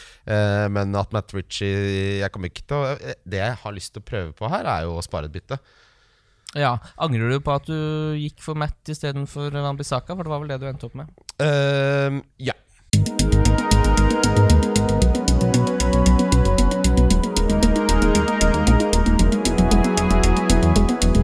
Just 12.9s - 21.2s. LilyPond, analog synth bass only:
\new Staff \with { instrumentName = "Analog synth bass" } { \clef bass \time 4/4 \key gis \minor \tempo 4 = 115 gis,,16 r16 gis,,16 gis,,16 gis,,16 r16 gis,,16 gis,,16 gis,,16 r16 gis,,16 gis,16 dis,16 r16 gis,,16 gis,,16 | b,,16 r16 b,,16 b,,16 b,,16 r16 b,,16 b,,16 b,,16 r16 b,,16 fis,,16 fis,,16 r16 b,,16 b,,16 | dis,,16 r16 dis,,16 dis,,16 dis,,16 r16 dis,,16 dis,,16 dis,,16 r16 dis,,16 dis,16 ais,,16 r16 dis,,16 dis,,16 | e,,16 r16 e,,16 e,,16 e,,16 r16 e,,16 e,,16 e,,16 r16 e,,16 e,16 e,,16 r16 e,,16 e,,16 | }